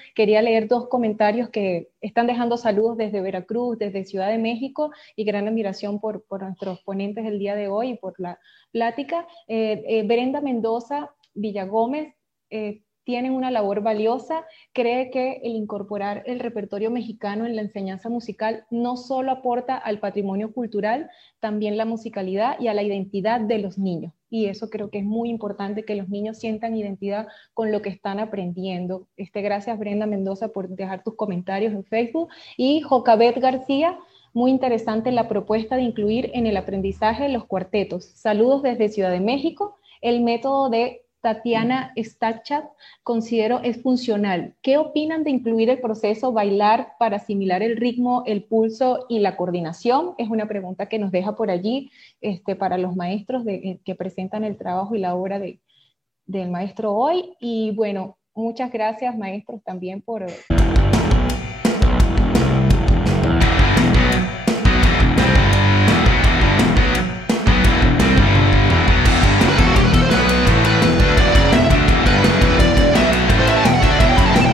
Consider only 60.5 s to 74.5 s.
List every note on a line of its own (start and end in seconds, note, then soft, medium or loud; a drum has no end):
60.58 60.75 E1 medium
60.58 kick medium
60.58 ride bell medium
60.76 60.93 G1 medium
60.76 kick loud
60.93 61.11 E1 medium
60.93 snare loud
60.93 ride bell medium
61.11 61.28 B1 medium
61.11 kick loud
61.30 ride bell medium
61.65 snare loud
61.65 ride bell medium
61.82 61.99 B1 medium
61.82 kick loud
62.00 62.16 E1 medium
62.00 kick loud
62.00 ride bell medium
62.18 62.34 E1 medium
62.18 kick medium
62.35 62.68 C2 medium
62.35 snare loud
62.35 ride bell medium
62.70 62.87 E1 medium
62.70 kick loud
62.70 ride bell medium
62.88 63.05 E1 medium
62.88 kick loud
63.06 63.22 F#1 loud
63.06 snare medium
63.24 63.40 E2 medium
63.24 floor tom medium
63.41 63.58 E1 loud
63.41 63.59 E2 medium
63.41 63.59 B2 loud
63.41 63.59 E3 loud
63.41 kick loud
63.41 ride bell medium
63.59 63.76 G1 medium
63.59 63.77 G2 medium
63.59 63.77 D3 medium
63.59 63.77 G3 loud
63.59 kick loud
63.76 63.93 E1 medium
63.76 63.92 E2 medium
63.76 63.92 B2 medium
63.76 snare loud
63.76 ride bell medium
63.94 64.11 B1 medium
63.94 64.12 B2 medium
63.94 64.13 F#3 medium
63.94 64.13 B3 loud
63.94 kick loud
64.12 ride bell medium
64.48 snare loud
64.48 ride bell medium
64.65 64.82 B1 medium
64.65 64.82 B2 loud
64.65 64.83 F#3 loud
64.65 64.83 B3 loud
64.65 kick loud
64.83 64.99 E1 loud
64.83 64.99 E2 loud
64.83 65.00 B2 loud
64.83 65.00 E3 loud
64.83 kick loud
64.83 ride bell medium
65.00 65.17 E1 medium
65.00 65.15 E2 medium
65.00 65.15 B2 medium
65.00 kick medium
65.18 65.35 C2 medium
65.18 65.35 C3 loud
65.18 65.35 G3 loud
65.18 65.36 C4 loud
65.18 snare loud
65.18 ride bell medium
65.35 65.85 G1 loud
65.35 65.88 G2 medium
65.35 65.88 D3 medium
65.35 65.88 G3 loud
65.35 kick loud
65.53 ride bell medium
65.88 66.05 E1 loud
65.88 66.06 E2 medium
65.88 66.04 B2 loud
65.88 66.06 E3 loud
65.88 snare loud
65.88 ride bell medium
66.05 66.23 B1 medium
66.05 66.23 B2 loud
66.05 66.23 F#3 loud
66.05 66.24 B3 loud
66.05 kick loud
66.23 66.40 E1 medium
66.23 66.41 E2 loud
66.23 66.41 B2 loud
66.23 66.41 E3 loud
66.23 kick loud
66.23 ride bell medium
66.41 66.58 G1 medium
66.41 66.58 G2 loud
66.41 66.59 D3 medium
66.41 66.59 G3 loud
66.41 kick medium
66.59 66.75 E1 medium
66.59 66.74 E2 medium
66.59 66.74 B2 medium
66.59 snare loud
66.59 ride bell medium
66.77 66.93 B1 medium
66.77 66.94 B2 medium
66.77 66.94 F#3 loud
66.77 66.94 B3 medium
66.77 kick loud
66.95 ride bell medium
67.29 snare loud
67.29 ride bell medium
67.47 67.64 B1 medium
67.47 67.65 B2 medium
67.47 67.65 F#3 loud
67.47 67.65 B3 loud
67.47 kick loud
67.64 67.81 E1 loud
67.64 67.82 E2 medium
67.64 67.82 B2 loud
67.64 67.83 E3 loud
67.64 kick loud
67.64 ride bell medium
67.82 67.99 E1 medium
67.82 67.97 E2 medium
67.82 67.97 B2 medium
67.82 kick medium
68.00 68.16 C2 loud
68.00 68.17 C3 medium
68.00 68.17 G3 loud
68.00 68.18 C4 loud
68.00 snare loud
68.00 ride bell medium
68.17 68.67 G1 medium
68.17 68.70 G2 medium
68.17 68.70 D3 medium
68.17 68.70 G3 medium
68.17 kick loud
68.35 high tom medium
68.53 kick medium
68.70 68.87 E1 loud
68.70 68.88 E2 medium
68.70 68.88 B2 medium
68.70 68.88 E3 medium
68.70 mid tom medium
68.88 69.04 B1 medium
68.88 69.06 B2 loud
68.88 69.06 F#3 loud
68.88 69.06 B3 loud
68.88 kick medium
69.05 69.22 E1 loud
69.05 69.23 E2 loud
69.05 69.24 B2 loud
69.05 69.24 E3 loud
69.05 kick medium
69.05 crash loud
69.23 69.40 G1 medium
69.23 69.40 G2 medium
69.23 69.41 D3 medium
69.23 69.41 G3 loud
69.23 kick medium
69.23 ride medium
69.40 69.58 F#1 medium
69.40 69.58 F#2 loud
69.40 69.58 C#3 loud
69.40 69.58 F#3 loud
69.40 snare loud
69.40 ride loud
69.49 69.58 B4 medium
69.58 69.75 E1 loud
69.58 69.75 E2 medium
69.58 69.75 B2 loud
69.58 69.76 E3 loud
69.58 69.67 A4 medium
69.58 kick loud
69.58 ride medium
69.67 69.75 F#4 medium
69.76 69.93 E1 medium
69.76 69.91 E2 medium
69.76 69.91 B2 medium
69.76 69.85 G4 medium
69.76 kick medium
69.76 ride loud
69.84 69.93 B4 medium
69.93 70.10 E1 medium
69.93 70.08 E2 medium
69.93 70.08 B2 medium
69.93 70.02 A4 medium
69.93 kick medium
69.93 ride medium
70.02 70.10 C5 loud
70.10 70.45 B1 medium
70.10 70.47 B2 medium
70.10 70.47 F#3 loud
70.10 70.47 B3 loud
70.10 70.44 B4 medium
70.10 snare loud
70.10 ride medium
70.29 ride medium
70.47 70.80 A1 medium
70.47 70.82 A2 medium
70.47 70.82 E3 medium
70.47 70.83 A3 loud
70.47 kick medium
70.47 ride loud
70.65 71.14 B4 medium
70.65 ride medium
70.82 70.99 E1 medium
70.82 70.97 E2 medium
70.82 70.97 B2 medium
70.82 snare loud
70.82 ride loud
71.00 71.16 D2 medium
71.00 71.18 D3 medium
71.00 71.18 A3 medium
71.00 71.18 D4 loud
71.00 kick loud
71.00 ride medium
71.17 71.34 E1 loud
71.17 71.35 E2 medium
71.17 71.35 B2 loud
71.17 71.35 E3 loud
71.17 71.50 D5 medium
71.17 kick loud
71.17 ride medium
71.35 71.52 F#1 medium
71.35 71.53 F#2 loud
71.35 71.53 C#3 medium
71.35 71.53 F#3 loud
71.35 kick loud
71.35 ride medium
71.53 71.70 E1 medium
71.53 71.67 E2 medium
71.53 71.67 B2 medium
71.53 71.70 E5 loud
71.53 snare loud
71.53 ride medium
71.70 71.87 D2 medium
71.70 71.88 D3 loud
71.70 71.88 A3 loud
71.70 71.88 D4 loud
71.70 kick loud
71.70 ride medium
71.88 72.05 E1 medium
71.88 72.05 E2 medium
71.88 72.05 B2 loud
71.88 72.06 E3 loud
71.88 kick medium
71.88 ride medium
72.06 72.23 G1 medium
72.06 72.23 G2 loud
72.06 72.23 D3 loud
72.06 72.23 G3 loud
72.06 72.56 B4 medium
72.06 kick medium
72.06 ride medium
72.23 72.40 F#1 loud
72.23 72.40 F#2 medium
72.23 72.41 C#3 loud
72.23 72.41 F#3 loud
72.23 snare loud
72.23 ride loud
72.41 72.58 E1 medium
72.41 72.58 E2 medium
72.41 72.58 B2 medium
72.41 72.59 E3 loud
72.41 kick loud
72.41 ride medium
72.59 72.76 E1 medium
72.59 72.73 E2 medium
72.59 72.73 B2 medium
72.59 72.92 D5 medium
72.59 kick loud
72.59 ride loud
72.77 72.93 E1 medium
72.77 72.91 E2 medium
72.77 72.91 B2 medium
72.77 kick loud
72.77 ride medium
72.94 73.28 B1 loud
72.94 73.30 B2 medium
72.94 73.30 F#3 medium
72.94 73.31 B3 loud
72.94 73.06 E5 medium
72.94 snare loud
72.94 ride loud
73.13 ride medium
73.30 73.63 A1 loud
73.30 73.64 A2 medium
73.30 73.65 E3 loud
73.30 73.65 A3 loud
73.30 kick loud
73.30 ride loud
73.40 73.48 C5 medium
73.47 73.56 E5 loud
73.47 ride medium
73.56 73.66 A5 loud
73.65 73.81 E1 medium
73.65 73.79 E2 medium
73.65 73.79 B2 medium
73.65 73.74 G5 medium
73.65 snare loud
73.65 ride loud
73.74 73.83 F#5 medium
73.82 73.99 D2 medium
73.82 74.00 D3 medium
73.82 74.00 A3 medium
73.82 74.00 D4 loud
73.82 73.91 E5 medium
73.82 kick loud
73.82 ride medium
73.91 73.99 D5 medium
73.99 74.17 E1 medium
73.99 74.17 E2 loud
73.99 74.17 B2 loud
73.99 74.17 E3 loud
73.99 74.08 E5 medium
73.99 kick loud
73.99 ride loud
74.09 74.18 G5 medium
74.17 74.34 F#1 loud
74.17 74.35 F#2 medium
74.17 74.35 C#3 loud
74.17 74.35 F#3 medium
74.17 74.26 B5 loud
74.17 kick loud
74.17 ride medium
74.26 74.34 A5 loud
74.34 74.52 E1 medium
74.34 74.50 E2 medium
74.34 74.50 B2 medium
74.34 74.41 G5 medium
74.34 snare loud
74.34 ride medium
74.41 74.45 A5 medium
74.46 74.52 G5 medium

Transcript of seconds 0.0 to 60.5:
Quería leer dos comentarios que están dejando saludos desde Veracruz, desde Ciudad de México y gran admiración por, nuestros ponentes del día de hoy y por la plática. Eh, eh, Brenda Mendoza Villagómez eh, tienen una labor valiosa, cree que el incorporar el repertorio mexicano en la enseñanza musical no solo aporta al patrimonio cultural, también la musicalidad y a la identidad de los niños. Y eso creo que es muy importante, que los niños sientan identidad con lo que están aprendiendo. Este, gracias Brenda Mendoza por dejar tus comentarios en Facebook. Y Jocabet García muy interesante la propuesta de incluir en el aprendizaje los cuartetos. Saludos desde Ciudad de México. El método de Tatiana Stachat considero es funcional. ¿Qué opinan de incluir el proceso bailar para asimilar el ritmo, el pulso y la coordinación? Es una pregunta que nos deja por allí este, para los maestros de, que presentan el trabajo y la obra de, del maestro hoy. Y bueno, Muchas gracias, maestros, también por,